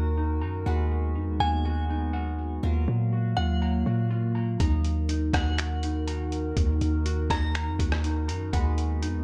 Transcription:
0.00 0.43 D#2 loud
0.00 0.62 D#3 medium
0.00 0.16 D#4 medium
0.00 0.62 D#4 medium
0.00 0.67 F#4 medium
0.00 2.59 F#4 medium
0.00 0.62 A#4 medium
0.00 0.40 A#5 loud
0.00 0.63 A#5 medium
0.00 downlifter medium
0.17 0.67 D#4 medium
0.41 0.65 F#2 medium
0.41 0.66 A#5 medium
0.66 1.17 D#2 loud
0.66 2.68 G#3 medium
0.66 2.61 G#3 medium
0.66 2.61 B3 medium
0.66 2.61 F#4 medium
0.66 2.61 B4 medium
0.66 1.39 F#5 medium
1.15 1.29 F2 medium
1.15 1.88 D#4 medium
1.28 1.40 D#2 loud
1.40 2.59 D#2 loud
1.40 2.12 F#5 loud
1.40 2.59 G#5 medium
1.65 2.63 F#4 medium
1.90 2.63 D#4 medium
2.13 2.63 F#5 loud
2.63 2.87 D#2 loud
2.63 4.65 F#3 medium
2.63 4.58 F#3 medium
2.63 4.58 A#3 medium
2.63 4.58 F4 medium
2.63 8.49 A#4 medium
2.63 4.58 F5 medium
2.88 3.35 A#2 loud
3.13 3.85 F#4 medium
3.37 3.84 D#2 loud
3.37 4.09 F4 medium
3.37 3.60 F#5 medium
3.62 4.34 A#5 loud
3.86 4.57 A#2 loud
3.86 4.60 F#4 medium
4.11 4.60 F4 medium
4.35 4.59 A#5 medium
4.60 5.31 D#2 loud
4.60 8.50 D#3 medium
4.60 8.49 D#4 medium
4.60 8.50 D#4 medium
4.60 8.49 F#4 medium
4.60 8.50 A#4 medium
4.60 5.33 A#5 loud
4.60 kick loud
4.60 closed hi-hat medium
4.85 closed hi-hat medium
5.09 5.82 D#4 medium
5.09 closed hi-hat medium
5.33 6.53 D#2 loud
5.33 6.53 F#5 medium
5.33 6.06 A#5 medium
5.33 kick medium
5.33 cross-stick medium
5.33 closed hi-hat medium
5.58 7.04 F#4 medium
5.58 finger snap loud
5.58 closed hi-hat medium
5.83 7.29 D#4 medium
5.83 closed hi-hat medium
6.07 7.53 A#5 medium
6.07 closed hi-hat medium
6.32 closed hi-hat medium
6.57 6.80 D#2 loud
6.57 kick loud
6.57 closed hi-hat medium
6.81 7.28 D#2 loud
6.81 closed hi-hat medium
7.06 7.79 F#4 medium
7.06 closed hi-hat medium
7.30 7.69 D#2 loud
7.30 8.03 D#4 medium
7.30 8.49 A#5 medium
7.30 kick loud
7.30 cross-stick medium
7.30 closed hi-hat medium
7.55 8.27 A#5 loud
7.55 finger snap loud
7.55 closed hi-hat medium
7.67 7.79 F2 loud
7.79 8.30 D#2 loud
7.79 8.53 F#4 medium
7.79 kick loud
7.79 closed hi-hat medium
7.92 cross-stick medium
8.04 8.53 D#4 medium
8.04 closed hi-hat medium
8.28 8.52 F#2 loud
8.28 8.53 A#5 medium
8.28 closed hi-hat medium
8.53 9.04 D#2 loud
8.53 9.23 G#3 medium
8.53 9.23 B3 medium
8.53 9.23 F#4 medium
8.53 9.23 B4 medium
8.53 9.23 F#5 medium
8.53 kick loud
8.53 closed hi-hat medium
8.78 closed hi-hat medium
9.02 9.16 F2 medium
9.02 9.23 D#4 medium
9.02 closed hi-hat medium
9.15 9.23 D#2 loud

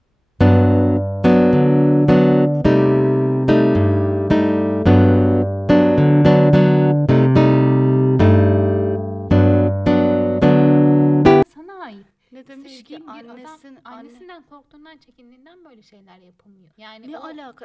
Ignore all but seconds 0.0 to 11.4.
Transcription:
0.40 1.49 G2 medium
0.40 0.96 F#3 soft
0.40 0.96 B3 soft
0.40 0.96 D4 soft
1.24 2.03 F#3 medium
1.24 2.03 B3 medium
1.24 2.03 D4 medium
1.53 2.61 D3 medium
2.08 2.44 F#3 medium
2.08 2.44 B3 soft
2.08 2.44 D4 medium
2.65 3.72 C3 medium
2.65 3.43 G3 soft
2.65 3.43 A3 soft
2.65 3.43 D#4 medium
3.48 4.26 G3 medium
3.48 4.26 A3 medium
3.48 4.27 D#4 medium
3.75 4.83 G2 medium
4.30 4.81 G3 soft
4.30 4.81 A3 medium
4.30 4.81 D#4 medium
4.86 5.94 G2 medium
4.86 5.41 F#3 soft
4.86 5.41 B3 soft
4.86 5.41 D4 medium
5.69 6.20 F#3 medium
5.69 6.20 B3 medium
5.69 6.20 D4 medium
5.98 7.06 D3 medium
6.25 6.48 F#3 medium
6.25 6.48 B3 medium
6.25 6.48 D4 medium
6.53 6.90 F#3 medium
6.53 6.90 B3 medium
6.53 6.91 D4 medium
7.09 8.17 C3 medium
7.09 7.25 G3 soft
7.09 7.25 A3 soft
7.09 7.25 D#4 soft
7.36 8.15 G3 medium
7.36 8.15 A3 medium
7.36 8.15 D#4 medium
8.19 9.28 G2 medium
8.19 8.94 G3 soft
8.19 8.94 A3 medium
8.19 8.94 D#4 soft
9.31 10.39 G2 medium
9.31 9.66 F#3 soft
9.31 9.67 B3 medium
9.31 9.67 D4 medium
9.86 10.37 F#3 medium
9.86 10.37 B3 medium
9.86 10.38 D4 medium
10.42 11.43 D3 medium
10.42 11.21 F#3 medium
10.42 11.21 B3 medium
10.42 11.21 D4 medium
11.25 11.43 B3 medium
11.25 11.43 E4 medium
11.25 11.43 G4 medium

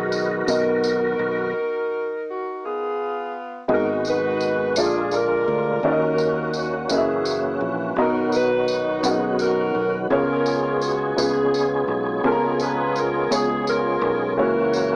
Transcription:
0.00 0.44 B1 medium
0.00 0.44 B2 medium
0.00 1.53 D#3 medium
0.00 0.48 B3 medium
0.00 1.53 B3 medium
0.00 0.49 D#4 medium
0.00 0.45 F#4 medium
0.00 0.48 F#4 medium
0.00 1.51 F#4 medium
0.00 0.49 G#4 loud
0.00 0.48 A#4 medium
0.00 1.51 A#4 medium
0.00 0.11 D#5 medium
0.12 tambourine medium
0.47 1.15 B1 medium
0.47 1.15 B3 medium
0.47 2.95 D#4 medium
0.47 1.15 F#4 medium
0.47 2.12 F#4 medium
0.47 1.15 A#4 medium
0.47 2.99 A#4 loud
0.47 1.16 D#5 medium
0.47 tambourine loud
0.84 tambourine medium
1.19 1.52 B1 medium
2.29 2.61 F#4 medium
2.65 3.67 B3 medium
2.65 3.67 F4 medium
2.65 3.35 G#4 loud
3.68 4.76 G#1 medium
3.68 4.72 G#2 medium
3.68 4.75 D#3 medium
3.68 5.82 G#3 medium
3.68 4.36 B3 medium
3.68 4.75 B3 medium
3.68 4.36 D#4 medium
3.68 4.36 F#4 medium
3.68 4.75 F#4 medium
3.68 4.37 G#4 medium
3.68 4.37 D#5 medium
3.73 4.07 D#4 medium
3.73 4.08 F#4 medium
3.73 3.88 A#4 medium
4.05 4.74 D#4 medium
4.05 4.74 B4 loud
4.05 tambourine medium
4.09 4.74 F#4 medium
4.41 tambourine medium
4.76 5.43 A#1 medium
4.76 5.80 A#2 medium
4.76 5.82 D3 medium
4.76 7.94 A#3 medium
4.76 5.44 A#3 medium
4.76 5.44 D4 medium
4.76 5.83 F4 medium
4.76 5.44 F4 medium
4.76 5.44 G#4 medium
4.76 5.14 G#4 medium
4.76 5.44 D5 medium
4.76 tambourine loud
4.81 5.14 D4 medium
4.81 5.14 F4 medium
5.11 5.81 F4 medium
5.11 5.85 A#4 loud
5.11 tambourine medium
5.15 5.81 D4 medium
5.48 5.80 D2 medium
5.83 6.86 D#2 medium
5.83 6.89 D#3 medium
5.83 6.87 D#3 medium
5.83 7.95 C#4 medium
5.83 6.51 C#4 medium
5.83 6.88 C#4 medium
5.83 6.51 D#4 medium
5.83 10.08 F#4 medium
5.83 6.51 F#4 medium
5.83 6.57 F#4 medium
5.83 6.51 A#4 medium
5.83 6.52 A#4 medium
5.83 5.91 D5 medium
5.92 6.55 D#5 medium
6.18 tambourine medium
6.54 tambourine medium
6.58 6.90 F#4 medium
6.89 7.58 F#1 medium
6.89 7.96 E3 medium
6.89 7.57 C#4 medium
6.89 7.95 C#4 medium
6.89 7.57 E4 medium
6.89 7.57 F#4 medium
6.89 7.58 A#4 medium
6.89 6.97 D#5 medium
6.89 tambourine loud
6.94 7.95 E4 medium
6.94 7.63 G#4 medium
6.94 7.61 E5 medium
7.25 tambourine medium
7.61 7.94 A#1 medium
7.96 9.00 B1 medium
7.96 9.00 B2 medium
7.96 10.09 D#3 medium
7.96 10.09 F#3 medium
7.96 14.34 B3 medium
7.96 8.65 B3 medium
7.96 8.65 D#4 medium
7.96 8.34 D#4 medium
7.96 8.65 F#4 medium
7.96 8.34 F#4 medium
7.96 8.65 D#5 medium
7.96 8.65 A#5 medium
8.00 8.32 A#4 medium
8.32 9.37 D#4 medium
8.32 9.37 F#4 medium
8.32 9.01 B4 loud
8.32 tambourine medium
8.68 tambourine medium
9.03 9.71 B1 medium
9.03 9.71 B3 medium
9.03 9.11 C#4 soft
9.03 9.71 F#4 medium
9.03 9.41 G#4 medium
9.03 9.72 A#4 medium
9.03 9.72 F#5 medium
9.03 tambourine loud
9.11 9.75 D#4 medium
9.39 9.96 D#4 medium
9.39 9.96 F#4 medium
9.39 9.96 A#4 loud
9.39 tambourine medium
9.75 10.08 B1 medium
10.10 11.13 C#2 medium
10.10 11.14 C#3 medium
10.10 14.33 G#3 medium
10.10 10.78 B3 medium
10.10 14.95 C#4 medium
10.10 10.78 C#4 medium
10.10 10.78 F4 medium
10.10 11.15 F4 medium
10.10 14.33 G#4 medium
10.10 10.78 G#4 medium
10.10 10.79 A#4 medium
10.10 10.79 C#5 medium
10.46 tambourine medium
10.82 11.19 F#4 medium
10.82 tambourine medium
11.16 11.85 C#2 medium
11.16 11.84 B3 medium
11.16 11.84 C#4 medium
11.16 11.85 F4 medium
11.16 11.85 G#4 medium
11.16 11.85 B4 medium
11.16 tambourine loud
11.20 12.22 B3 medium
11.20 12.22 F4 medium
11.20 11.86 G#4 medium
11.54 tambourine medium
11.88 12.21 B1 medium
12.24 13.27 C#2 medium
12.24 13.27 C#3 medium
12.24 12.91 B3 medium
12.24 12.91 C#4 medium
12.24 12.92 F4 medium
12.24 13.28 F4 medium
12.24 12.92 G#4 medium
12.24 12.31 A4 medium
12.24 12.59 A#4 medium
12.32 12.95 A#5 medium
12.60 12.97 B4 loud
12.60 tambourine medium
12.96 13.32 A#4 loud
12.96 tambourine medium
13.30 13.98 C#2 medium
13.30 13.98 B3 medium
13.30 13.98 C#4 medium
13.30 13.98 F4 medium
13.30 13.99 G#4 medium
13.30 13.66 G#4 medium
13.30 13.99 C#5 medium
13.30 tambourine loud
13.67 14.35 F4 medium
13.67 14.35 A#4 loud
13.67 tambourine medium
14.02 14.37 B1 medium
14.37 14.95 C#2 medium
14.37 14.95 C#3 medium
14.37 14.95 E3 medium
14.37 14.95 A#3 medium
14.37 14.95 C#4 medium
14.37 14.95 E4 medium
14.37 14.95 F#4 medium
14.37 14.95 A#4 loud
14.37 14.95 C#5 medium
14.73 tambourine medium

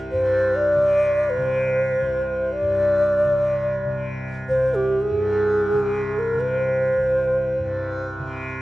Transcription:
0.00 2.01 C2 soft
0.00 0.13 G2 soft
0.00 0.76 C3 soft
0.11 2.61 G2 soft
0.11 0.57 C5 medium
0.56 1.31 D5 medium
0.76 1.37 C3 soft
1.30 2.54 C5 medium
1.37 3.24 C3 soft
2.01 4.48 C2 soft
2.52 4.02 D5 medium
2.62 5.11 G2 soft
3.24 3.85 C3 soft
3.85 5.72 C3 soft
4.48 6.96 C2 soft
4.48 4.76 C5 medium
4.75 5.03 G4 medium
5.01 6.20 G#4 medium
5.11 7.58 G2 soft
5.72 6.34 C3 soft
6.19 6.42 A#4 medium
6.34 8.19 C3 soft
6.41 8.08 C5 medium
6.97 8.61 C2 soft
7.59 8.61 G2 soft
8.19 8.61 C3 soft

